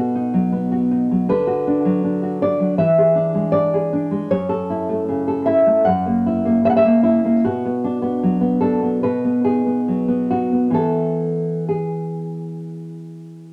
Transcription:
0.00 1.25 B2 medium
0.00 0.71 F#4 soft
0.00 0.48 A4 medium
0.15 0.90 D#4 soft
0.34 1.10 F#3 soft
0.52 1.29 B3 soft
0.72 1.29 F#4 soft
0.91 1.29 D#4 soft
1.11 1.30 F#3 soft
1.29 2.74 D3 medium
1.29 2.37 B4 medium
1.47 2.22 F#4 soft
1.67 2.03 D4 soft
1.85 2.58 F#3 soft
2.04 2.41 D4 soft
2.23 2.78 F#4 soft
2.42 2.78 D4 soft
2.42 2.77 D5 medium
2.60 2.78 F#3 soft
2.78 4.26 E3 medium
2.78 3.49 E5 medium
2.98 3.73 G#4 soft
3.15 3.52 D4 soft
3.34 4.10 G#3 soft
3.52 3.92 D4 soft
3.52 4.27 D5 medium
3.74 4.31 G#4 soft
3.93 4.31 D4 soft
4.11 4.30 G#3 soft
4.31 5.82 F#2 medium
4.31 5.43 C#5 medium
4.49 5.26 A4 medium
4.70 5.45 E4 soft
4.89 5.65 A3 soft
5.08 5.66 C#3 soft
5.28 5.86 A4 soft
5.46 5.86 E4 soft
5.46 5.84 E5 medium
5.67 5.86 A3 soft
5.85 6.64 F#2 medium
5.85 6.60 F#5 medium
6.06 6.44 A#3 soft
6.26 6.65 E4 soft
6.45 6.84 A#3 soft
6.64 7.44 C#3 soft
6.64 6.69 E5 medium
6.70 6.76 F#5 medium
6.77 7.02 E5 medium
6.85 7.23 A#3 soft
7.03 7.42 E4 medium
7.24 7.44 A#3 soft
7.45 9.00 B2 medium
7.45 8.59 F#4 medium
7.65 8.01 B3 soft
7.84 8.60 D4 soft
8.02 8.40 B3 soft
8.23 9.04 F#3 soft
8.41 8.81 B3 soft
8.61 9.03 D4 soft
8.61 9.01 A4 medium
8.83 9.03 B3 soft
9.03 10.73 B2 medium
9.03 9.43 B4 medium
9.24 9.65 B3 soft
9.44 10.30 D#4 soft
9.44 10.27 G#4 medium
9.66 10.07 B3 soft
9.88 10.77 F#3 soft
10.08 10.51 B3 soft
10.31 10.73 D#4 soft
10.31 10.74 F#4 medium
10.52 10.70 B3 soft
10.70 13.52 E3 soft
10.70 13.52 B3 soft
10.70 13.52 E4 soft
10.70 11.65 A4 medium
11.69 13.45 G#4 soft

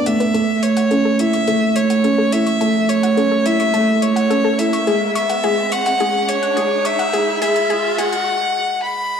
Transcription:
0.00 0.06 A3 medium
0.00 0.36 B3 medium
0.00 0.36 D4 medium
0.06 0.33 A3 medium
0.06 0.65 E5 medium
0.06 0.13 F#5 medium
0.06 closed hi-hat medium
0.20 0.31 B4 medium
0.20 closed hi-hat soft
0.34 0.51 A3 medium
0.34 0.45 A4 medium
0.34 closed hi-hat soft
0.34 riser medium
0.63 1.21 C#5 medium
0.63 0.73 C#6 medium
0.63 closed hi-hat medium
0.77 0.81 F#5 medium
0.77 closed hi-hat soft
0.77 mid tom medium
0.91 1.18 C#4 medium
0.91 1.02 A4 medium
0.91 closed hi-hat soft
1.05 1.16 A4 medium
1.19 1.45 E4 medium
1.19 1.77 E5 loud
1.19 closed hi-hat medium
1.33 1.44 C#6 medium
1.33 closed hi-hat soft
1.33 mid tom medium
1.47 1.64 A3 medium
1.47 1.58 A4 medium
1.47 closed hi-hat soft
1.76 2.34 C#5 medium
1.76 1.87 C#6 medium
1.76 closed hi-hat medium
1.90 1.94 F#5 medium
1.90 closed hi-hat soft
2.04 2.31 C#4 medium
2.04 2.15 A4 medium
2.04 closed hi-hat soft
2.18 2.29 A4 medium
2.32 2.59 E4 medium
2.32 2.90 E5 loud
2.32 closed hi-hat medium
2.46 2.57 C#6 medium
2.46 closed hi-hat soft
2.61 2.77 A3 medium
2.61 2.72 A4 medium
2.61 closed hi-hat soft
2.89 3.48 C#5 medium
2.89 3.00 C#6 medium
2.89 closed hi-hat medium
3.03 3.08 F#5 medium
3.03 closed hi-hat soft
3.03 mid tom medium
3.17 3.44 C#4 medium
3.17 3.28 A4 medium
3.17 closed hi-hat soft
3.32 3.42 A4 medium
3.46 3.72 E4 medium
3.46 4.04 E5 loud
3.46 closed hi-hat medium
3.60 3.71 C#6 medium
3.60 closed hi-hat soft
3.60 mid tom medium
3.74 3.90 A3 medium
3.74 3.85 A4 medium
3.74 closed hi-hat soft
4.02 4.61 C#5 loud
4.02 4.13 C#6 medium
4.02 closed hi-hat medium
4.16 4.21 F#5 medium
4.16 closed hi-hat soft
4.30 4.58 C#4 medium
4.30 4.41 A4 medium
4.30 closed hi-hat soft
4.44 4.55 A4 medium
4.59 4.85 E4 medium
4.59 5.15 E5 medium
4.59 closed hi-hat medium
4.73 4.84 C#6 medium
4.73 closed hi-hat soft
4.87 5.03 G#3 medium
4.87 4.98 G#4 medium
4.87 closed hi-hat soft
5.15 5.74 E5 loud
5.15 5.26 C#6 medium
5.15 closed hi-hat medium
5.30 5.34 F#5 medium
5.30 closed hi-hat soft
5.30 mid tom medium
5.44 5.60 G#3 medium
5.44 5.55 G#4 medium
5.44 closed hi-hat soft
5.72 6.30 F#5 loud
5.72 5.83 C#6 medium
5.72 closed hi-hat medium
5.86 5.91 F#5 medium
5.86 closed hi-hat soft
5.86 mid tom medium
6.00 6.16 G#3 medium
6.00 6.11 G#4 medium
6.00 closed hi-hat soft
6.29 6.87 C#5 loud
6.29 6.39 C#6 medium
6.29 closed hi-hat medium
6.42 6.47 F#5 medium
6.42 closed hi-hat soft
6.57 6.73 G#3 medium
6.57 6.68 G#4 medium
6.57 closed hi-hat soft
6.85 7.41 E5 loud
6.85 6.96 C#6 medium
6.85 closed hi-hat medium
6.99 7.04 F#5 medium
6.99 closed hi-hat soft
7.13 7.30 G#3 medium
7.13 7.24 G#4 medium
7.13 closed hi-hat soft
7.42 7.58 G#3 medium
7.42 7.53 G#4 medium
7.42 8.00 E5 loud
7.42 closed hi-hat medium
7.56 closed hi-hat soft
7.56 mid tom medium
7.70 7.86 G#3 medium
7.70 7.81 G#4 medium
7.70 closed hi-hat soft
7.98 8.15 G#3 medium
7.98 8.09 G#4 medium
7.98 8.83 F#5 loud
7.98 closed hi-hat medium
8.13 closed hi-hat soft
8.13 mid tom medium
8.83 9.19 B5 medium

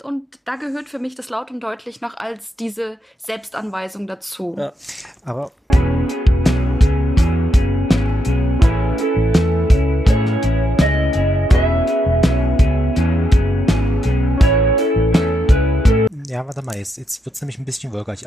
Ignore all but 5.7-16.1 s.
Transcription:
5.70 6.02 E1 loud
5.70 6.09 E3 medium
5.70 6.09 B3 medium
5.70 8.57 C#4 medium
5.70 8.57 F#4 medium
5.70 6.78 G#4 medium
5.70 8.58 G#4 medium
5.70 kick loud
5.70 closed hi-hat medium
5.74 6.09 C#4 medium
5.74 6.07 G#4 medium
5.74 8.59 B4 medium
6.08 6.44 B3 soft
6.08 6.45 C#4 soft
6.08 6.45 G#4 medium
6.08 closed hi-hat medium
6.27 6.41 E1 medium
6.27 kick medium
6.44 6.75 B1 medium
6.44 6.81 E3 medium
6.44 6.82 B3 medium
6.44 6.82 C#4 medium
6.44 6.80 G#4 medium
6.44 snare loud
6.44 closed hi-hat medium
6.81 7.10 C#2 medium
6.81 7.16 B3 soft
6.81 7.17 C#4 medium
6.81 7.17 G#4 medium
6.81 kick loud
6.81 closed hi-hat medium
7.16 7.46 E2 loud
7.16 7.53 E3 medium
7.16 7.54 B3 medium
7.16 7.54 C#4 medium
7.16 7.52 G#4 medium
7.16 kick medium
7.16 closed hi-hat medium
7.53 7.83 F#1 medium
7.53 7.90 B3 soft
7.53 7.91 C#4 medium
7.53 7.89 G#4 medium
7.53 kick medium
7.53 closed hi-hat medium
7.89 8.19 G#1 medium
7.89 8.26 E3 medium
7.89 8.27 B3 medium
7.89 8.27 C#4 medium
7.89 8.25 G#4 medium
7.89 snare loud
7.89 closed hi-hat medium
8.25 8.55 B1 medium
8.25 8.62 C#4 medium
8.25 8.62 G#4 medium
8.25 closed hi-hat medium
8.30 8.62 B3 soft
8.59 8.91 A1 medium
8.59 8.98 A3 medium
8.59 11.46 C#4 medium
8.59 8.99 C#4 medium
8.59 11.47 E4 medium
8.59 8.98 E4 medium
8.59 11.48 G#5 medium
8.59 kick loud
8.59 closed hi-hat medium
8.64 9.00 G#4 medium
8.64 11.48 B4 medium
8.98 9.33 C#4 soft
8.98 9.34 E4 soft
8.98 10.11 A4 medium
8.98 closed hi-hat medium
9.17 9.31 A1 medium
9.33 9.63 E2 medium
9.33 9.70 A3 medium
9.33 9.71 C#4 medium
9.33 9.70 E4 medium
9.33 snare loud
9.33 closed hi-hat medium
9.70 9.99 C#2 medium
9.70 10.05 C#4 soft
9.70 10.06 E4 soft
9.70 kick medium
9.70 closed hi-hat medium
10.05 10.36 A2 loud
10.05 10.42 A3 medium
10.05 10.43 C#4 medium
10.05 10.42 E4 medium
10.05 10.40 G#4 medium
10.05 kick medium
10.05 closed hi-hat medium
10.10 10.81 C#5 medium
10.26 snare soft
10.42 10.72 A1 medium
10.42 10.78 C#4 soft
10.42 10.79 E4 soft
10.42 10.78 G#4 medium
10.42 closed hi-hat medium
10.78 11.08 C#2 medium
10.78 11.15 A3 medium
10.78 11.15 C#4 medium
10.78 11.15 E4 medium
10.78 11.13 G#4 medium
10.78 11.54 D#5 medium
10.78 snare loud
10.78 closed hi-hat medium
11.13 11.44 F#1 medium
11.13 11.52 E4 medium
11.13 11.51 G#4 medium
11.13 closed hi-hat medium
11.18 11.51 C#4 soft
11.49 11.80 E1 medium
11.49 11.87 E3 medium
11.49 11.88 B3 medium
11.49 14.36 C#4 medium
11.49 11.87 C#4 medium
11.49 14.36 F#4 soft
11.49 14.37 G#4 medium
11.49 11.85 G#4 loud
11.49 kick loud
11.49 closed hi-hat medium
11.54 14.38 B4 medium
11.54 12.93 E5 loud
11.86 12.23 B3 soft
11.86 12.24 C#4 soft
11.86 12.23 G#4 soft
11.86 closed hi-hat medium
12.06 12.20 E1 medium
12.23 12.53 B1 medium
12.23 12.60 E3 medium
12.23 12.60 B3 medium
12.23 12.60 C#4 medium
12.23 12.58 G#4 medium
12.23 snare loud
12.23 closed hi-hat medium
12.59 12.88 C#2 medium
12.59 12.95 B3 medium
12.59 12.96 C#4 medium
12.59 12.96 G#4 medium
12.59 kick medium
12.59 closed hi-hat medium
12.96 13.25 E2 loud
12.96 13.32 E3 medium
12.96 13.32 B3 medium
12.96 13.33 C#4 medium
12.96 13.31 G#4 medium
12.96 closed hi-hat medium
13.32 13.61 F#1 medium
13.32 13.69 C#4 medium
13.32 13.68 G#4 medium
13.32 kick medium
13.32 closed hi-hat medium
13.36 13.68 B3 medium
13.67 13.98 G#1 medium
13.67 14.04 E3 medium
13.67 14.05 B3 medium
13.67 14.05 C#4 medium
13.67 14.03 G#4 medium
13.67 snare loud
13.67 closed hi-hat medium
14.03 14.34 B1 medium
14.03 14.39 C#4 medium
14.03 14.40 G#4 medium
14.03 closed hi-hat medium
14.08 14.39 B3 medium
14.38 14.70 A1 loud
14.38 14.76 A3 medium
14.38 16.08 C#4 medium
14.38 14.77 C#4 medium
14.38 16.08 E4 medium
14.38 14.77 E4 medium
14.38 16.08 G#5 medium
14.38 kick loud
14.38 closed hi-hat medium
14.42 14.78 G#4 medium
14.42 16.08 B4 medium
14.42 14.79 C#5 loud
14.78 15.13 C#4 soft
14.78 15.14 E4 medium
14.78 15.13 A4 medium
14.78 closed hi-hat medium
14.96 15.14 A1 medium
15.13 15.42 E2 medium
15.13 15.49 A3 medium
15.13 15.50 C#4 medium
15.13 15.49 E4 medium
15.13 15.51 A4 medium
15.13 snare loud
15.13 closed hi-hat medium
15.48 15.78 C#2 medium
15.48 15.84 C#4 soft
15.48 15.85 E4 medium
15.48 15.85 G#4 medium
15.48 15.87 B4 medium
15.48 kick medium
15.48 closed hi-hat medium
15.84 16.08 A2 loud
15.84 16.08 A3 medium
15.84 16.08 C#4 medium
15.84 16.08 E4 medium
15.84 16.08 A4 medium
15.84 kick medium
15.84 closed hi-hat medium

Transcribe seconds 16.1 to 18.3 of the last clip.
ja, warte mal, jetzt, jetzt wird's nämlich ein bisschen wölkig.